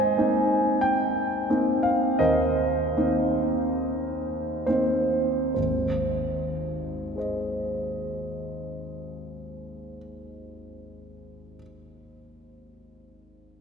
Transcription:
0, 0, Header, 1, 2, 480
1, 0, Start_track
1, 0, Key_signature, -4, "major"
1, 0, Tempo, 1357466
1, 781, Tempo, 1574803
1, 1261, Tempo, 1780415
1, 1741, Time_signature, 4, 2, 24, 8
1, 1741, Tempo, 1608579
1, 2701, Tempo, 1675978
1, 3661, Tempo, 1630435
1, 4094, End_track
2, 0, Start_track
2, 0, Title_t, "Grand piano"
2, 0, Program_c, 0, 0
2, 0, Control_c, 0, 64, 127
2, 0, Note_on_c, 0, 44, 36
2, 0, Note_on_c, 0, 72, 54
2, 0, Note_on_c, 0, 75, 54
2, 0, Note_on_c, 0, 80, 70
2, 53, Note_off_c, 0, 44, 0
2, 63, Note_on_c, 0, 58, 27
2, 64, Note_on_c, 0, 60, 29
2, 65, Note_on_c, 0, 63, 30
2, 277, Note_off_c, 0, 75, 0
2, 278, Note_off_c, 0, 72, 0
2, 287, Note_on_c, 0, 79, 62
2, 290, Note_off_c, 0, 80, 0
2, 517, Note_off_c, 0, 58, 0
2, 518, Note_off_c, 0, 60, 0
2, 518, Note_off_c, 0, 63, 0
2, 530, Note_on_c, 0, 58, 31
2, 531, Note_on_c, 0, 60, 33
2, 533, Note_on_c, 0, 63, 32
2, 646, Note_on_c, 0, 77, 58
2, 651, Note_off_c, 0, 79, 0
2, 767, Note_off_c, 0, 58, 0
2, 768, Note_off_c, 0, 60, 0
2, 769, Note_off_c, 0, 63, 0
2, 774, Note_on_c, 0, 75, 60
2, 776, Note_on_c, 0, 70, 41
2, 777, Note_on_c, 0, 39, 34
2, 778, Note_off_c, 0, 77, 0
2, 778, Note_on_c, 0, 72, 47
2, 1005, Note_off_c, 0, 39, 0
2, 1013, Note_on_c, 0, 58, 30
2, 1014, Note_on_c, 0, 60, 29
2, 1015, Note_on_c, 0, 63, 35
2, 1490, Note_off_c, 0, 70, 0
2, 1490, Note_off_c, 0, 72, 0
2, 1492, Note_off_c, 0, 58, 0
2, 1492, Note_off_c, 0, 60, 0
2, 1493, Note_off_c, 0, 63, 0
2, 1499, Note_on_c, 0, 72, 41
2, 1500, Note_off_c, 0, 75, 0
2, 1502, Note_on_c, 0, 58, 23
2, 1503, Note_on_c, 0, 60, 22
2, 1505, Note_on_c, 0, 63, 24
2, 1729, Note_off_c, 0, 58, 0
2, 1730, Note_off_c, 0, 60, 0
2, 1731, Note_off_c, 0, 63, 0
2, 1732, Note_off_c, 0, 72, 0
2, 1736, Note_on_c, 0, 72, 36
2, 1740, Note_on_c, 0, 39, 25
2, 1741, Note_on_c, 0, 32, 27
2, 1748, Control_c, 0, 64, 0
2, 1829, Control_c, 0, 64, 127
2, 2216, Note_on_c, 0, 68, 21
2, 2218, Note_off_c, 0, 72, 0
2, 2222, Note_on_c, 0, 72, 21
2, 2228, Note_on_c, 0, 75, 20
2, 3040, Note_off_c, 0, 32, 0
2, 3040, Note_off_c, 0, 39, 0
2, 3497, Note_off_c, 0, 68, 0
2, 3503, Note_off_c, 0, 72, 0
2, 3508, Note_off_c, 0, 75, 0
2, 4094, End_track
0, 0, End_of_file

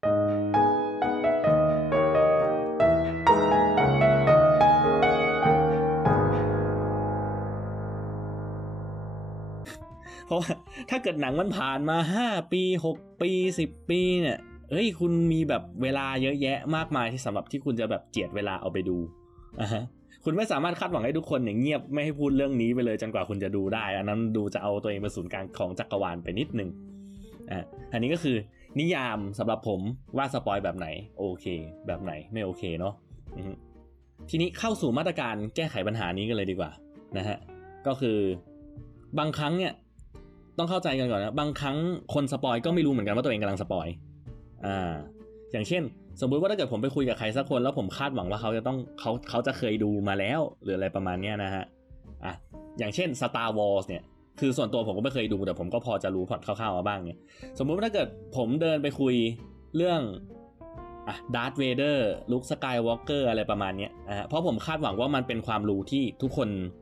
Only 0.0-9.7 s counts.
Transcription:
0, 0, Header, 1, 2, 480
1, 0, Start_track
1, 0, Key_signature, 5, "minor"
1, 0, Tempo, 493016
1, 49, Time_signature, 3, 2, 24, 8
1, 1010, Tempo, 451128
1, 3410, Tempo, 495050
1, 4370, Tempo, 551978
1, 4850, Tempo, 617920
1, 6770, Tempo, 599401
1, 8646, End_track
2, 0, Start_track
2, 0, Title_t, "Grand piano"
2, 0, Program_c, 0, 0
2, 32, Note_on_c, 0, 75, 66
2, 49, Note_on_c, 0, 44, 46
2, 253, Control_c, 0, 64, 127
2, 522, Note_off_c, 0, 44, 0
2, 525, Note_on_c, 0, 80, 75
2, 527, Note_off_c, 0, 75, 0
2, 542, Control_c, 0, 64, 0
2, 542, Note_on_c, 0, 59, 35
2, 549, Note_on_c, 0, 63, 32
2, 550, Note_on_c, 0, 68, 38
2, 974, Note_off_c, 0, 59, 0
2, 977, Note_off_c, 0, 63, 0
2, 978, Note_off_c, 0, 68, 0
2, 991, Note_on_c, 0, 78, 68
2, 1005, Note_off_c, 0, 80, 0
2, 1012, Note_on_c, 0, 59, 31
2, 1017, Note_on_c, 0, 63, 33
2, 1020, Note_on_c, 0, 68, 32
2, 1224, Note_on_c, 0, 76, 69
2, 1241, Note_off_c, 0, 78, 0
2, 1436, Note_on_c, 0, 75, 73
2, 1440, Note_off_c, 0, 59, 0
2, 1443, Note_off_c, 0, 63, 0
2, 1444, Note_off_c, 0, 68, 0
2, 1468, Note_off_c, 0, 76, 0
2, 1471, Note_on_c, 0, 39, 50
2, 1681, Control_c, 0, 64, 127
2, 1944, Note_off_c, 0, 75, 0
2, 1947, Note_off_c, 0, 39, 0
2, 1947, Note_on_c, 0, 73, 73
2, 1969, Note_on_c, 0, 58, 39
2, 1976, Note_on_c, 0, 63, 40
2, 1976, Note_on_c, 0, 67, 42
2, 2191, Note_on_c, 0, 75, 71
2, 2209, Note_off_c, 0, 73, 0
2, 2417, Note_off_c, 0, 58, 0
2, 2420, Note_off_c, 0, 63, 0
2, 2420, Note_off_c, 0, 67, 0
2, 2464, Control_c, 0, 64, 0
2, 2465, Note_on_c, 0, 58, 38
2, 2471, Note_on_c, 0, 63, 37
2, 2471, Note_on_c, 0, 67, 38
2, 2678, Note_off_c, 0, 75, 0
2, 2883, Note_off_c, 0, 58, 0
2, 2885, Note_on_c, 0, 76, 86
2, 2886, Note_off_c, 0, 63, 0
2, 2886, Note_off_c, 0, 67, 0
2, 2905, Note_on_c, 0, 40, 51
2, 3122, Control_c, 0, 64, 127
2, 3381, Note_on_c, 0, 82, 101
2, 3387, Note_off_c, 0, 40, 0
2, 3391, Note_off_c, 0, 76, 0
2, 3406, Note_on_c, 0, 56, 45
2, 3408, Note_on_c, 0, 63, 43
2, 3408, Note_on_c, 0, 71, 43
2, 3626, Note_on_c, 0, 80, 71
2, 3640, Note_off_c, 0, 82, 0
2, 3851, Note_off_c, 0, 56, 0
2, 3852, Note_off_c, 0, 63, 0
2, 3852, Note_off_c, 0, 71, 0
2, 3877, Note_on_c, 0, 78, 77
2, 3878, Note_off_c, 0, 80, 0
2, 3898, Note_on_c, 0, 58, 44
2, 3901, Note_on_c, 0, 37, 54
2, 3902, Note_on_c, 0, 61, 41
2, 3904, Control_c, 0, 64, 0
2, 3908, Note_on_c, 0, 70, 41
2, 4076, Control_c, 0, 64, 127
2, 4106, Note_on_c, 0, 76, 82
2, 4121, Note_off_c, 0, 78, 0
2, 4334, Note_off_c, 0, 58, 0
2, 4336, Note_off_c, 0, 61, 0
2, 4339, Note_off_c, 0, 70, 0
2, 4358, Note_off_c, 0, 76, 0
2, 4359, Note_on_c, 0, 75, 90
2, 4360, Note_off_c, 0, 37, 0
2, 4377, Note_on_c, 0, 39, 56
2, 4378, Control_c, 0, 64, 0
2, 4573, Control_c, 0, 64, 127
2, 4651, Note_on_c, 0, 80, 92
2, 4675, Note_off_c, 0, 75, 0
2, 4839, Note_off_c, 0, 39, 0
2, 4850, Note_on_c, 0, 58, 43
2, 4853, Note_on_c, 0, 61, 44
2, 4857, Note_on_c, 0, 68, 51
2, 4994, Note_off_c, 0, 80, 0
2, 4998, Note_on_c, 0, 78, 88
2, 5295, Note_off_c, 0, 58, 0
2, 5297, Note_off_c, 0, 61, 0
2, 5299, Note_off_c, 0, 68, 0
2, 5308, Note_on_c, 0, 79, 67
2, 5322, Note_off_c, 0, 78, 0
2, 5330, Note_on_c, 0, 58, 39
2, 5331, Note_on_c, 0, 39, 54
2, 5334, Note_on_c, 0, 61, 40
2, 5338, Control_c, 0, 64, 0
2, 5340, Note_on_c, 0, 70, 38
2, 5505, Control_c, 0, 64, 127
2, 5785, Note_off_c, 0, 58, 0
2, 5787, Note_off_c, 0, 61, 0
2, 5790, Note_off_c, 0, 39, 0
2, 5790, Note_off_c, 0, 70, 0
2, 5796, Note_on_c, 0, 80, 68
2, 5801, Note_on_c, 0, 39, 45
2, 5803, Note_on_c, 0, 32, 58
2, 5803, Note_on_c, 0, 56, 43
2, 5805, Note_off_c, 0, 79, 0
2, 5809, Note_on_c, 0, 63, 50
2, 5811, Note_on_c, 0, 59, 45
2, 5813, Note_on_c, 0, 68, 45
2, 5826, Control_c, 0, 64, 0
2, 5990, Control_c, 0, 64, 127
2, 8646, Note_off_c, 0, 32, 0
2, 8646, Note_off_c, 0, 39, 0
2, 8646, Note_off_c, 0, 56, 0
2, 8646, Note_off_c, 0, 59, 0
2, 8646, Note_off_c, 0, 63, 0
2, 8646, Note_off_c, 0, 68, 0
2, 8646, Note_off_c, 0, 80, 0
2, 8646, End_track
0, 0, End_of_file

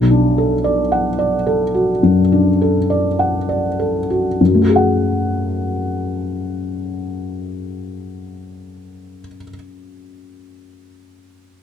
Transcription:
0, 0, Header, 1, 2, 480
1, 0, Start_track
1, 0, Key_signature, 3, "minor"
1, 0, Tempo, 1098901
1, 881, Tempo, 1165049
1, 1361, Tempo, 1217039
1, 1839, Time_signature, 4, 2, 24, 8
1, 4690, End_track
2, 0, Start_track
2, 0, Title_t, "Felt piano"
2, 0, Program_c, 0, 0
2, 0, Control_c, 0, 64, 127
2, 0, Note_on_c, 0, 35, 44
2, 46, Note_on_c, 0, 62, 32
2, 166, Note_on_c, 0, 69, 31
2, 232, Note_off_c, 0, 62, 0
2, 281, Note_on_c, 0, 74, 35
2, 351, Note_off_c, 0, 69, 0
2, 401, Note_on_c, 0, 78, 33
2, 469, Note_off_c, 0, 74, 0
2, 518, Note_on_c, 0, 74, 33
2, 590, Note_off_c, 0, 78, 0
2, 640, Note_on_c, 0, 69, 31
2, 710, Note_off_c, 0, 74, 0
2, 762, Note_on_c, 0, 66, 28
2, 834, Note_off_c, 0, 69, 0
2, 867, Note_off_c, 0, 35, 0
2, 886, Note_on_c, 0, 42, 28
2, 954, Note_off_c, 0, 66, 0
2, 1006, Note_on_c, 0, 62, 27
2, 1073, Note_off_c, 0, 42, 0
2, 1128, Note_on_c, 0, 69, 27
2, 1194, Note_off_c, 0, 62, 0
2, 1245, Note_on_c, 0, 74, 28
2, 1316, Note_off_c, 0, 69, 0
2, 1365, Note_on_c, 0, 78, 29
2, 1434, Note_off_c, 0, 74, 0
2, 1482, Note_on_c, 0, 74, 24
2, 1552, Note_off_c, 0, 78, 0
2, 1602, Note_on_c, 0, 69, 23
2, 1673, Note_off_c, 0, 74, 0
2, 1724, Note_on_c, 0, 66, 23
2, 1793, Note_off_c, 0, 69, 0
2, 1841, Note_off_c, 0, 66, 0
2, 1844, Note_on_c, 0, 42, 29
2, 1847, Control_c, 0, 64, 0
2, 1872, Note_on_c, 0, 54, 31
2, 1899, Note_on_c, 0, 57, 26
2, 1927, Control_c, 0, 64, 127
2, 1928, Note_on_c, 0, 66, 27
2, 1955, Note_on_c, 0, 68, 32
2, 1982, Note_on_c, 0, 78, 29
2, 3737, Note_off_c, 0, 42, 0
2, 3764, Note_off_c, 0, 54, 0
2, 3791, Note_off_c, 0, 57, 0
2, 3820, Note_off_c, 0, 66, 0
2, 3847, Note_off_c, 0, 68, 0
2, 3874, Note_off_c, 0, 78, 0
2, 4690, End_track
0, 0, End_of_file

